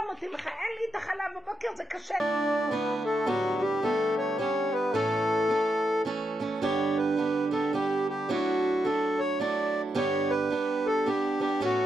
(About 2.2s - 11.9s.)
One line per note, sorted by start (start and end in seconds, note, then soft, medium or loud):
2.20 2.71 D3 soft
2.20 2.72 A3 medium
2.20 2.72 D4 medium
2.20 2.73 D4 medium
2.20 2.72 E4 medium
2.20 2.73 D5 medium
2.71 3.26 D3 medium
2.71 3.27 A3 medium
2.71 2.97 B3 medium
2.71 3.27 D4 medium
2.71 3.28 E4 medium
2.71 3.03 B4 medium
2.98 3.07 B3 soft
3.05 3.29 A3 medium
3.05 3.28 A4 medium
3.26 3.83 A2 medium
3.26 3.81 D3 medium
3.26 3.64 F#3 medium
3.26 3.82 G3 medium
3.26 3.83 B3 medium
3.26 3.62 F#4 medium
3.26 3.83 G4 medium
3.61 3.83 G3 medium
3.61 3.84 G4 medium
3.82 4.37 D3 medium
3.82 4.38 G3 medium
3.82 4.41 A3 medium
3.82 4.39 B3 medium
3.82 4.40 G4 medium
3.82 4.15 A4 medium
4.18 4.37 C#5 medium
4.38 4.94 D3 medium
4.38 4.95 G3 medium
4.38 4.94 B3 medium
4.38 4.75 C#4 medium
4.38 4.95 G4 medium
4.38 4.74 C#5 medium
4.73 4.96 B3 medium
4.73 4.96 B4 medium
4.94 5.50 A2 medium
4.94 5.48 E3 medium
4.94 6.06 A3 medium
4.94 5.48 A3 medium
4.94 5.49 C#4 medium
4.94 6.02 A4 medium
4.94 5.50 A4 medium
5.49 6.04 E3 soft
5.49 6.05 A3 medium
5.49 6.05 C#4 medium
5.49 6.06 A4 medium
6.05 6.38 E3 medium
6.05 6.39 A3 medium
6.05 6.40 C#4 medium
6.05 6.41 A4 medium
6.40 6.61 E3 medium
6.40 6.62 A3 medium
6.40 6.62 C#4 medium
6.40 6.63 A4 medium
6.62 7.17 G2 medium
6.62 8.34 D3 medium
6.62 7.16 G3 medium
6.62 7.17 B3 medium
6.62 7.18 D4 medium
6.62 7.18 G4 medium
6.62 6.98 C#5 medium
6.97 7.49 B4 medium
7.17 7.50 G3 soft
7.17 7.51 B3 soft
7.17 7.52 D4 medium
7.17 7.53 G4 medium
7.51 7.72 G3 medium
7.51 7.73 B3 medium
7.51 7.73 D4 medium
7.51 7.74 G4 medium
7.51 7.72 A4 medium
7.73 8.28 G3 medium
7.73 8.29 B3 medium
7.73 8.30 D4 medium
7.73 8.07 G4 medium
7.73 8.30 G4 medium
8.09 8.30 G4 medium
8.29 8.83 F#3 medium
8.29 8.84 A3 medium
8.29 8.85 D4 medium
8.29 8.85 E4 medium
8.29 8.87 F#4 medium
8.84 9.38 F#3 medium
8.84 9.39 A3 medium
8.84 9.41 D4 medium
8.84 9.41 E4 medium
8.84 9.20 A4 medium
9.19 9.39 C#5 medium
9.40 9.95 F#3 medium
9.40 9.95 A3 medium
9.40 9.94 D4 medium
9.40 9.96 E4 medium
9.40 9.82 D5 medium
9.95 10.51 G2 medium
9.95 10.51 D3 medium
9.95 10.49 G3 medium
9.95 10.50 B3 medium
9.95 10.51 D4 medium
9.95 10.51 G4 medium
9.95 10.31 C#5 loud
10.30 10.87 B4 medium
10.50 11.05 G3 medium
10.50 11.05 B3 medium
10.50 11.06 D4 medium
10.50 11.07 G4 medium
10.86 11.08 A4 medium
11.06 11.39 G3 medium
11.06 11.39 B3 medium
11.06 11.40 D4 medium
11.06 11.40 G4 medium
11.06 11.41 G4 medium
11.40 11.61 G3 soft
11.40 11.61 B3 soft
11.40 11.62 D4 medium
11.40 11.62 G4 medium
11.40 11.61 G4 medium
11.61 11.85 A2 medium
11.61 11.85 E3 medium
11.61 11.85 A3 medium
11.61 11.85 C#4 medium
11.61 11.85 F#4 medium
11.61 11.85 A4 medium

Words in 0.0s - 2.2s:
מותי מחיי, אין לי את החלב בבוקר, זה קשה